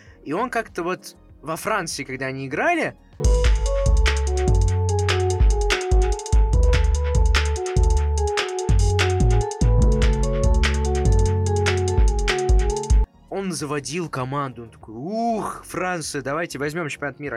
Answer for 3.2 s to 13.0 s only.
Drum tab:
CC |x-----------------------------------------------|------------------------------------------------|------------------------------------------------|------------------------------------------------|
HH |x--x--x--x--x-----x--x--x--x--x--x--x-x-x-x-----|x--x--x--x--x-----x--x--x--x--x--x--x-x-x-x-----|x--x--x--x--x-----x--x--x--x--x--x--x-x-x-x-----|x--x--x--x--x--x--o--x--x--x--x--x--x--x--x-----|
CP |------x-----------------x-----------------------|------x-----------------x-----------------------|------x-----------------x-----------------------|------x-----------------x-----------------------|
BD |o-----o-----------o-----------------o-----------|---------------o--------------o-----------o-----|o-----o-----------o-----------------o-----------|---------------o--------------o-----------o-----|

CC |------------------------------------------------|------------------------------------------------|
HH |x--x--x--x--x-----x--x--x--x--x--x--x-x-x-x-----|x--x--x--x--x-----x--x--x--x--x--x--x-x-x-x-----|
CP |------x-----------------x-----------------------|------x-----------------x-----------------------|
BD |o-----o-----------o-----------------o-----------|---------------o--------------o-----------o-----|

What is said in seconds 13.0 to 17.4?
он заводил команду, он такой, ух, Франция, давайте возьмем чемпионат мира.